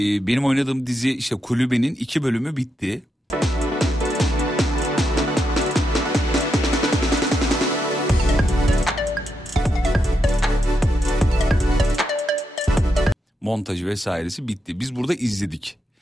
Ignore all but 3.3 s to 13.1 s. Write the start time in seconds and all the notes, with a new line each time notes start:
Already playing: D3 A3 B3 E4 F#4, riser
3.33 D1 D4 F#4 A4 B4 E5
3.42 kick, snare, closed hi-hat
3.61 closed hi-hat
3.71 D1 D4 F#4 A4 B4 E5
3.81 D4 F#4 A4 B4 E5, kick, snare, closed hi-hat
4.00 D1 D4 F#4 A4 B4 A5, closed hi-hat
4.05 closed hi-hat
4.10 closed hi-hat
4.15 closed hi-hat
4.20 kick, snare, closed hi-hat
4.39 closed hi-hat
4.59 kick, snare, closed hi-hat
4.78 closed hi-hat
4.82 closed hi-hat
4.85 closed hi-hat
4.98 D4, kick, snare, closed hi-hat
5.17 snare, closed hi-hat
5.27 D1 D4 F#4 A4 B4 F#5
5.37 D4 F#4 A4 B4 F#5, kick, snare, closed hi-hat
5.56 D1 D4 F#4 A4 B4 E5, snare, closed hi-hat
5.61 closed hi-hat
5.66 closed hi-hat
5.71 closed hi-hat
5.76 D4 F#4 A4 B4 E5, kick, snare, closed hi-hat
5.95 snare, closed hi-hat
6.05 D1 D4 F#4 A4 B4 F#5
6.15 D4 F#4 A4 F#5, kick, snare, closed hi-hat
6.34 D1 D4 F#4 A4 B4 E5, snare, closed hi-hat
6.37 closed hi-hat
6.41 closed hi-hat
6.54 D4 F#4 A4 B4 E5, kick, snare, closed hi-hat
6.64 snare
6.73 snare, closed hi-hat
6.83 D1 D4 F#4 A4 B4 F#5, snare
6.92 D4 F#4 A4 E5, kick, snare, closed hi-hat
7.02 snare
7.12 snare, closed hi-hat
7.17 closed hi-hat
7.22 D1 D4 F#4 A4 B4 F#5, snare, closed hi-hat
7.27 closed hi-hat
7.31 D4 F#4 A4 B4 E5, kick, snare, closed hi-hat
7.41 snare
7.51 D4 F#4 A4 B4 E5, snare, closed hi-hat
7.61 snare
7.71 D4 F#4 A4 B4 E5
7.90 D4 F#4 A4 B4 E5
8.09 D1 D4 F#4 A4 B4 E5, kick, closed hi-hat, crash, impact
8.20 A5
8.29 E5, closed hi-hat
8.39 D1 D4 F#4 A4 B4 F#5, kick, high woodblock
8.48 D1 D4 F#4 A4 B4 F#5, closed hi-hat
8.68 D1 D4 F#4 A4 B4 D5 E5, closed hi-hat
8.73 closed hi-hat
8.78 closed hi-hat
8.83 closed hi-hat
8.87 clap, closed hi-hat
8.98 D5
9.07 closed hi-hat
9.17 high woodblock
9.26 closed hi-hat
9.46 closed hi-hat
9.49 closed hi-hat
9.52 D1 D4 F#4 A4 B4 E5 F#5, closed hi-hat
9.65 kick, closed hi-hat
9.75 F#5
9.85 E5, closed hi-hat
9.95 D1 D4 F#4 A4 B4 E5, kick, high woodblock
10.04 D1 D4 F#4 A4 B4 E5, closed hi-hat
10.24 D1 D4 F#4 A4 B4 D5 A5, closed hi-hat
10.29 closed hi-hat
10.34 closed hi-hat
10.38 closed hi-hat
10.43 clap, closed hi-hat
10.63 closed hi-hat
10.82 kick, closed hi-hat
11.02 closed hi-hat
11.05 closed hi-hat
11.08 closed hi-hat
11.21 D1 D4 F#4 A4 B4 E5, kick, closed hi-hat
11.31 A5
11.41 E5, closed hi-hat
11.51 D1 D4 F#4 B4 F#5, kick, high woodblock
11.60 D1 D4 F#4 A4 B4 F#5, closed hi-hat
11.80 D1 D4 F#4 A4 B4 D5 E5, closed hi-hat
11.85 closed hi-hat
11.90 closed hi-hat
11.94 closed hi-hat
11.99 clap, closed hi-hat
12.09 D5
12.19 closed hi-hat
12.29 D5, high woodblock
12.38 closed hi-hat
12.58 D5, closed hi-hat
12.61 closed hi-hat
12.64 D1 D4 F#4 A4 B4 E5, closed hi-hat
12.77 kick, closed hi-hat
12.96 D5, closed hi-hat
13.06 D1 D4 F#4 A4 B4 D5 E5, kick, high woodblock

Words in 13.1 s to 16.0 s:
Montajı vesairesi bitti. Biz burada izledik.